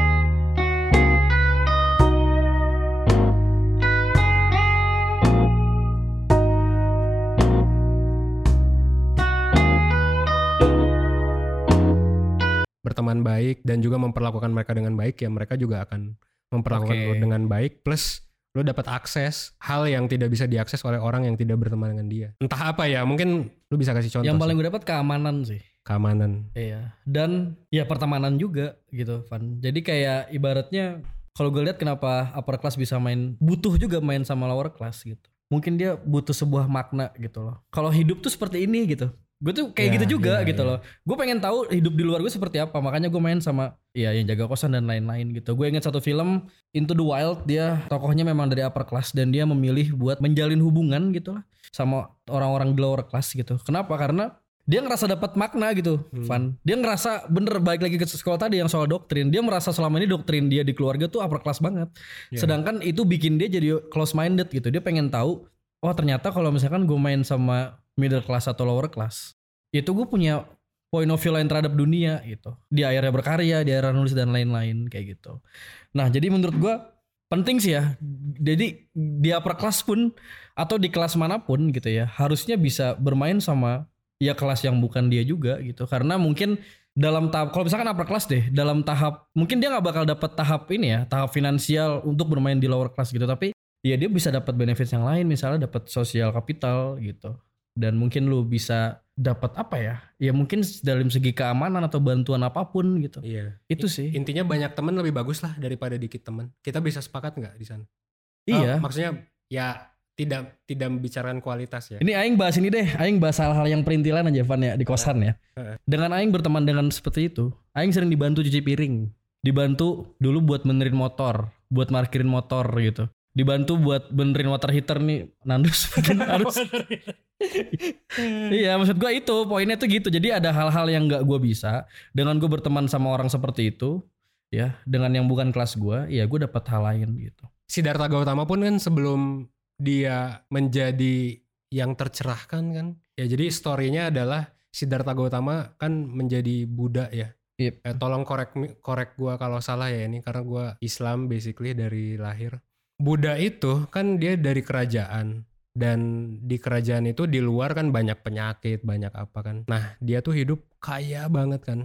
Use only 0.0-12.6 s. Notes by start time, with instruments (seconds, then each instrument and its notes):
Already playing: fingered electric bass D#2, upright piano C4 D#4 F#4 A#5, clean electric guitar G#4
0.56 clean electric guitar F#4, cajon slap
0.91 fingered electric bass C#2, clean electric guitar G#2 F#3 A#3 C4 G#4, cajon slap
1.30 clean electric guitar B4
1.64 clean electric guitar D#5, cajon slap
1.99 fingered electric bass C2, upright piano D#4 F#4 D#5 A#5, cajon bass
2.72 cajon slap
3.07 fingered electric bass G#1, clean electric guitar G#2 F#3 A#3 C4, cajon slap
3.79 clean electric guitar B4, cajon slap
4.15 fingered electric bass F#1, clean electric guitar G#4, cajon bass
4.52 clean electric guitar G#4
4.87 cajon slap
5.22 fingered electric bass A#1, clean electric guitar G#2 F#3 A#3 C4, cajon slap
5.94 cajon slap
6.30 fingered electric bass G#1, upright piano D#4 F#4 D#5 A#5, cajon bass
7.02 cajon slap
7.37 fingered electric bass A#1, clean electric guitar G#2 F#3 A#3 C4, cajon slap
8.09 cajon slap
8.45 fingered electric bass C2, cajon bass
9.17 clean electric guitar F#4, cajon bass
9.53 fingered electric bass D#2, clean electric guitar G#2 F#3 A#3 C4 G#4, cajon slap
9.90 clean electric guitar B4
10.26 clean electric guitar D#5, cajon slap
10.60 fingered electric bass C#2, clean electric guitar C#3 F3 B3 D#4, upright piano D#4 F4 G#4 B4, cajon bass
11.33 cajon slap
11.68 fingered electric bass F2, clean electric guitar C#3 F3 B3 D#4, cajon slap
12.40 clean electric guitar B4, cajon slap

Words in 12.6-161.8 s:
berteman baik dan juga memperlakukan mereka dengan baik ya mereka juga akan memperlakukan Oke. lu dengan baik plus lu dapat akses hal yang tidak bisa diakses oleh orang yang tidak berteman dengan dia. Entah apa ya, mungkin lu bisa kasih contoh Yang paling sih. gue dapat keamanan sih. keamanan. Iya. Dan ya pertemanan juga gitu, Van. Jadi kayak ibaratnya kalau gue lihat kenapa upper class bisa main butuh juga main sama lower class gitu. Mungkin dia butuh sebuah makna gitu loh. Kalau hidup tuh seperti ini gitu. Gue tuh kayak Ya, gitu juga ya, gitu ya. loh. Gue pengen tahu hidup di luar gue seperti apa. Makanya gue main sama ya yang jaga kosan dan lain-lain gitu. Gue ingat satu film Into the Wild dia tokohnya memang dari upper class dan dia memilih buat menjalin hubungan gitu lah sama orang-orang di lower class gitu. Kenapa? Karena dia ngerasa dapat makna gitu, Hmm. Van. Dia ngerasa bener balik lagi ke sekolah tadi yang soal doktrin. Dia merasa selama ini doktrin dia di keluarga tuh upper class banget. Iya. Sedangkan itu bikin dia jadi close minded gitu. Dia pengen tahu, oh ternyata kalau misalkan gue main sama middle class atau lower class, itu gue punya point of view lain terhadap dunia gitu. Dia akhirnya berkarya, dia akhirnya nulis dan lain-lain kayak gitu. Nah jadi menurut gue penting sih ya. Jadi di upper class pun atau di kelas mana pun gitu ya, harusnya bisa bermain sama ya kelas yang bukan dia juga gitu. Karena mungkin dalam tahap kalau misalkan upper class deh, dalam tahap mungkin dia nggak bakal dapat tahap ini ya, tahap finansial untuk bermain di lower class gitu. Tapi ya dia bisa dapat benefits yang lain, misalnya dapat sosial kapital gitu. Dan mungkin lu bisa dapat apa ya? Ya mungkin dalam segi keamanan atau bantuan apa pun gitu. Iya. Itu sih. Intinya banyak teman lebih bagus lah daripada dikit teman. Kita bisa sepakat nggak di sana? Iya. Oh, maksudnya ya tidak tidak membicarakan kualitas ya. Ini Aing bahas ini deh, Aing bahas hal-hal yang perintilan aja Van ya di kosan ya. Dengan Aing berteman dengan seperti itu, Aing sering dibantu cuci piring, dibantu dulu buat benerin motor, buat parkirin motor gitu. Dibantu buat benerin water heater nih Nandus harus Iya maksud gua itu poinnya tuh gitu Jadi ada hal-hal yang gak gua bisa Dengan gue berteman sama orang seperti itu ya Dengan yang bukan kelas gua Ya gue dapat hal lain gitu Siddhartha Gautama pun kan sebelum dia menjadi yang tercerahkan kan. Ya jadi story-nya adalah Siddhartha Gautama kan menjadi Buddha ya. Yep. Eh, tolong korek korek gua kalau salah ya ini karena gua Islam basically dari lahir. Buddha itu kan dia dari kerajaan dan di kerajaan itu di luar kan banyak penyakit, banyak apa kan. Nah, dia tuh hidup kaya banget kan.